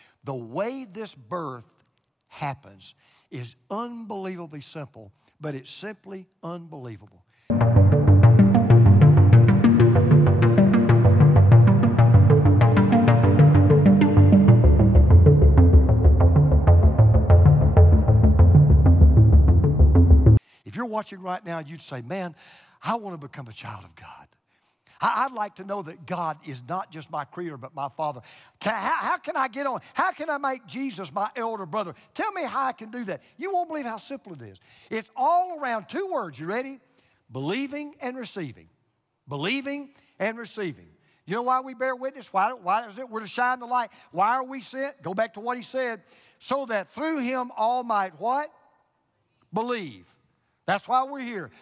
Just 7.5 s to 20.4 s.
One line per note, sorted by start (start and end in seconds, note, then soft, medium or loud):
7.61 7.69 A#2 loud
7.76 7.84 G2 medium
7.92 8.00 D3 medium
8.08 8.15 G2 medium
8.23 8.35 A#2 loud
8.39 8.47 G3 medium
8.55 8.66 A#3 medium
8.70 8.78 A#2 loud
8.86 8.94 G2 medium
9.01 9.09 D3 medium
9.17 9.25 G2 medium
9.33 9.44 A#2 loud
9.48 9.56 G3 medium
9.64 9.76 A#3 medium
9.80 9.87 A#2 loud
9.95 10.03 G2 medium
10.11 10.19 D3 medium
10.26 10.34 G2 medium
10.42 10.54 A#2 loud
10.58 10.66 G3 medium
10.73 10.85 A#3 medium
10.89 10.97 A#2 loud
11.05 11.12 G2 medium
11.20 11.28 D3 medium
11.36 11.44 G2 medium
11.52 11.63 A#2 loud
11.67 11.75 G3 medium
11.83 11.95 A#3 medium
11.98 12.06 A#2 loud
12.14 12.22 G2 medium
12.30 12.37 D3 medium
12.45 12.53 G2 medium
12.61 12.73 A#2 loud
12.77 12.84 G3 medium
12.92 13.04 A#3 medium
13.08 13.16 A#2 loud
13.23 13.31 G2 medium
13.39 13.47 D3 medium
13.54 13.62 G2 medium
13.70 13.82 D3 medium
13.86 13.94 G3 medium
14.01 14.06 D4 medium
14.17 14.25 G2 medium
14.32 14.44 G3 medium
14.48 14.53 A#2 medium
14.64 14.72 D2 medium
14.79 14.87 A2 medium
14.95 15.03 D2 medium
15.11 15.22 F2 loud
15.26 15.34 D3 medium
15.42 15.50 D2 medium
15.58 15.65 F2 loud
15.73 15.81 D2 medium
15.89 15.97 A2 medium
16.05 16.12 D2 medium
16.20 16.32 F2 loud
16.36 16.44 D3 medium
16.52 16.59 D2 medium
16.67 16.75 F2 loud
16.83 16.91 D2 medium
16.99 17.06 A2 medium
17.14 17.22 D2 medium
17.30 17.41 F2 loud
17.45 17.53 D3 medium
17.61 17.69 D2 medium
17.77 17.84 F2 loud
17.92 18.00 D2 medium
18.08 18.16 A2 medium
18.23 18.31 D2 medium
18.39 18.51 F2 loud
18.55 18.63 D3 medium
18.70 18.78 D2 medium
18.86 18.94 F2 loud
19.01 19.09 D2 medium
19.17 19.25 A2 medium
19.33 19.41 D2 medium
19.48 19.60 F2 loud
19.64 19.72 D3 medium
19.79 19.87 D2 medium
19.95 20.03 F2 loud
20.10 20.19 D2 medium
20.26 20.34 A2 medium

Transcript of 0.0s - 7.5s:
The way this birth happens is unbelievably simple, but it's simply unbelievable.